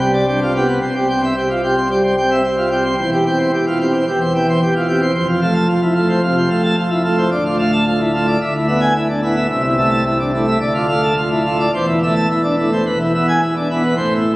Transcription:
pipe organ
Already playing: C2 C3
0.00 G3 G5
0.13 D5
0.27 D4 G4
0.42 F4
0.56 B3 G4
0.68 B4
0.82 C2 C3 C5
0.95 G4
1.09 C4 G5
1.24 E5
1.37 G4
1.50 F4
1.64 C4 G4
1.77 C5
1.90 G3 G4
2.03 C5
2.17 C4 G5
2.31 E5
2.44 G4
2.57 F4
2.71 C4 G4
2.85 C5
2.98 E1 E2 C5
3.12 G4
3.26 C4 G5
3.39 C5
3.53 G4
3.67 F4
3.80 C4 G4
3.94 C5
4.07 E1 E2 G4
4.21 C5
4.35 E3 G5
4.49 C5
4.62 G4
4.76 F4
4.88 C4 G4
5.02 C5
5.15 F1 F2 C5
5.28 F4
5.41 A3 F5
5.55 A5
5.68 F4
5.82 E4
5.94 A3 F4
6.09 C5
6.23 C3 F4
6.37 C5
6.50 A3 F5
6.63 A5
6.77 F4
6.90 E4
7.04 A3 F4
7.18 C5
7.31 D1 D2 D5
7.45 F4
7.58 A3 F5
7.72 A5
7.87 F4
8.00 E4
8.14 A3 F4
8.27 D5
8.41 D1 D2 E5
8.54 E4
8.68 B3 E5
8.81 G#5
8.95 E4
9.09 D4
9.22 B3 E4
9.36 E5
9.49 C1 C2 E5
9.63 E4
9.78 A3 E5
9.91 A5
10.06 E4
10.20 D4
10.34 A3 E4
10.48 E5
10.60 D1 D2 D5
10.74 F4
10.88 A3 F5
11.03 A5
11.17 F4
11.31 E4
11.45 A3 F4
11.60 D5
11.74 E1 E2 C5
11.88 E4
12.03 A3 E5
12.16 A5
12.30 E4
12.44 D4
12.58 A3 E4
12.73 C5
12.86 E1 E2 B4
13.00 E4
13.14 B3 E5
13.29 G#5
13.42 E4
13.56 D4
13.70 B3 E4
13.84 B4
13.97 A1 A2 C5
14.15 E4

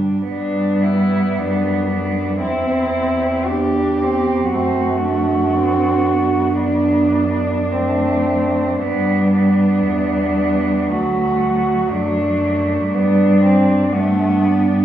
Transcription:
cello
Already playing: G2 G3 D4
0.28 G2 G3 B3 D4
0.83 E4
1.37 F#2 D4
1.90 D4
2.40 E2 C4 E4
3.47 B3 D4 G4
4.03 C4
4.52 F#2 A3 C4 F#4
5.04 D4
5.57 C4
6.11 B3
6.64 D4
7.72 A3 C4
8.78 G2 G3 B3 D4
9.34 B3
9.88 E2 G3
10.91 D2 F#3 A3 F#4
11.44 F#3
11.91 F#2 A3 D4
12.90 G2 G3 D4
12.95 B3
13.43 C4
13.91 A3 B3
13.96 D4
14.45 B3

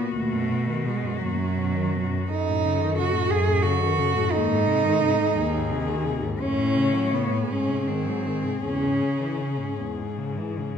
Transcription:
cello
Already playing: A#2 B3 F#4
0.14 D#2 B2 A3
0.33 F#2
0.51 B2
0.67 D#3
0.85 B2 G#3
1.03 F#2
1.19 D#2 F#2 F#3
1.39 F#2
1.57 B2
1.74 D#3
1.93 B2
2.12 F#2
2.29 F#2 D#4 A4
2.48 A2
2.66 C#3
2.81 D#3
2.98 C#3 F#4
3.15 A2
3.30 F#2 G#4
3.48 A2
3.63 C#3 F#4
3.82 D#3
3.99 C#3
4.17 A2
4.31 D#2 G#2 D#4
4.51 G#2
4.67 C3
4.84 D#3
5.02 C3
5.19 G#2
5.35 D#2 G#4
5.55 G#2
5.71 C3
5.88 D#3
6.06 C3
6.23 G#2
6.40 F#2 A2 C#4 C#5
6.57 A2
6.76 C#3
6.94 F#3
7.12 C#3 B3
7.31 A2
7.49 G#2 C#4 G#4
7.68 C3
7.87 D#3 C4
8.07 F#3
8.26 D#3
8.45 C3
8.64 E2 C#3 C#4
8.83 G#2
9.03 C#3
9.21 E3
9.40 C#3
9.59 G#2
9.79 E2 G#2
9.98 G#2
10.18 C#3
10.39 E3
10.58 C#3

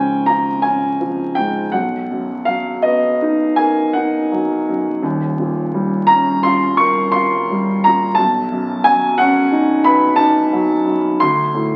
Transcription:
grand piano
Already playing: C#2 G#2 F3 C4 C#4 G5 G#5
0.26 F4 A#5
0.62 C#4 G#5
1.01 F3
1.35 G#2 G5
1.72 B1 F#5
2.11 F#2
2.45 F#3 F5
2.82 B3 D#5
3.22 D#4
3.56 A#4 G#5
3.93 D#4 F#5
4.32 F#3
4.69 F#2
5.02 D#1 D#2
5.39 A#2
5.74 G3
6.07 C#4 A#5
6.43 F4 C6
6.77 A#4 C#6
7.12 F4 C6
7.51 G3
7.84 A#2 A#5
8.15 B1 A5
8.52 F#2
8.84 F#3 G#5
9.18 C#4 F#5
9.52 D#4
9.84 B4 B5
10.16 D#4 A5
10.53 F#3
10.86 F#2
11.20 D2 C6
11.54 A2

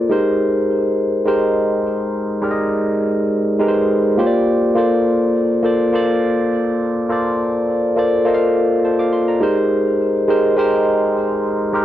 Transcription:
tine electric piano
Already playing: A#3 F4 A4 C5 D5
0.09 G#3 D#4 G4 A#4 C5
1.25 G#3 D#4 G4 A#4 C5
2.42 G#3 D#4 G4 A#4 D5
2.51 D#5
3.59 G#3 D#4 G4 A#4 B4
3.68 C5
4.17 A#3 F4 G4 C5 C#5
4.27 D5
4.75 A#3 F4 A4 C5 D5
5.62 A#3 F4 A4 C5 D5
5.93 A#3 F4 A4 C5 D5
7.09 A#3 F4 A4 C5 D5
7.96 A#3 F4 A4 C5 D5
8.25 A#3 F4 A4 C5 D#5
8.34 F5
8.85 C5 A5
8.99 F5 D6
9.13 C6
9.28 D5 A#5
9.40 G#3 D#4 G4 A#4 C5
10.28 G#3 D#4 G4 A#4 C5
10.56 G#3 D#4 G4 A#4 C5
11.72 G#3 D#4 G4 A#4 C5

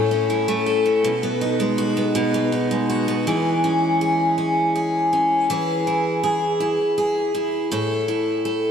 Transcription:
steel-string acoustic guitar
Already playing: A2 A3 E4 A4
0.11 C#4
0.30 E4
0.48 A3
0.66 A4
0.86 C#4
1.04 B2
1.23 B3
1.41 D#4
1.60 G#3
1.78 F#4
1.97 B3
2.15 B2
2.34 B3
2.52 D#4
2.71 G#3
2.90 F#4
3.08 B3
3.27 E3 G#4
3.64 C#4
4.01 G#4
4.38 C#4
4.76 G#4
5.13 C#4
5.50 E3 G#4
5.87 E4
6.24 G#4
6.60 E4
6.98 G#4
7.35 E4
7.72 A2 A4
8.08 E4
8.45 A4

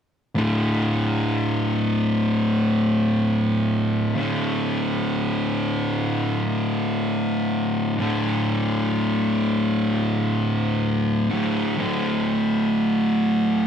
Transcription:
distorted electric guitar
0.35 D2 A2 D3
4.16 D2 A2
4.20 D3
7.98 D2 A2 D3
11.30 A2 D3
11.35 D2
11.77 D2 A2 D3

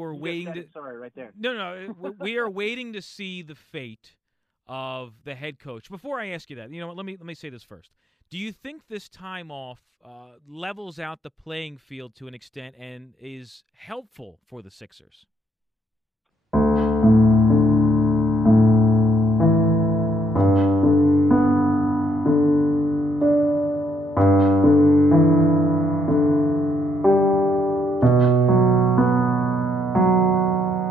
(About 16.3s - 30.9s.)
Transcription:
grand piano
16.53 D2
17.03 A2
17.50 D3
18.45 A2
19.40 E3
20.35 G2
20.83 D3
21.31 B3
22.26 D3
23.21 D4
24.17 G2
24.64 D3
25.11 E3
26.08 D3
27.04 G3
28.02 B2
28.48 F#3
28.98 B3
29.95 F#3

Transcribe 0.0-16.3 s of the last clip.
are you waiting. To, sorry, right there. No, no, we are waiting to see the fate of the head coach. Before I ask you that, you know what? Let me let me say this first. Do you think this time off uh, levels out the playing field to an extent and is helpful for the Sixers?